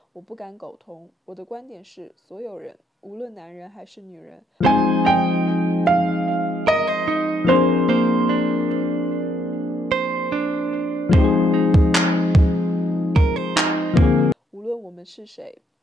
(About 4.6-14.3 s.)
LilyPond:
<<
  \new Staff \with { instrumentName = "Grand piano" } { \time 4/4 \key f \dorian \tempo 4 = 74 aes''8 g''4 f''4 ees''4 c''8~ | c''4 r2. | r1 | }
  \new Staff \with { instrumentName = "Clean electric guitar" } { \time 4/4 \key f \dorian <f c''>8 ees'2 bes'16 c''16 ees'8 bes8 | <bes c''>8 d'2 c''8 d'4 | <f c''>8 ees'2 bes'16 c''16 ees'8 bes8 | }
  \new Staff \with { instrumentName = "Synth keys" } { \time 4/4 \key f \dorian <f aes c' ees' aes'>2.~ <f aes c' ees' aes'>8 <f bes c' d' aes'>8~ | <f bes c' d' aes'>2.~ <f bes c' d' aes'>8 r8 | <f aes c' ees' g' aes'>2.~ <f aes c' ees' g' aes'>8 <d f bes c' aes'>8 | }
  \new DrumStaff \with { instrumentName = "Drums" } \drummode { \time 4/4 r4 r4 r4 r4 | r4 r4 r4 r4 | bd8. bd16 hc8 bd8 r8 bd8 hc8 bd8 | }
>>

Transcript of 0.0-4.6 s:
我不敢苟同。我的观点是，所有人，无论男人还是女人，